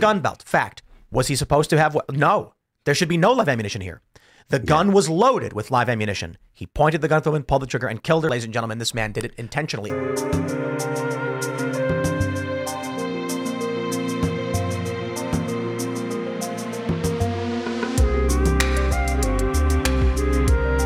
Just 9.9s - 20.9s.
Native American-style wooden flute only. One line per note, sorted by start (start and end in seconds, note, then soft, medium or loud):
9.90 10.44 G#4 medium
10.47 11.69 A#4 medium
11.73 12.63 C5 loud
11.73 11.78 D5 medium
17.97 18.02 A#4 medium
18.01 18.30 G#4 medium
18.29 18.40 F#4 medium
18.40 18.93 G4 medium
18.91 19.15 F5 medium
19.16 19.24 G#4 medium
19.23 19.39 F#4 medium
19.39 20.16 G4 medium
20.16 20.50 G#4 loud
20.48 20.85 A#4 loud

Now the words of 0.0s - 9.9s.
gun belt, fact, was he supposed to have what? No, there should be no live ammunition here. The gun was loaded with live ammunition. He pointed the gun at the woman, pulled the trigger, and killed her. Ladies and gentlemen, this man did it intentionally.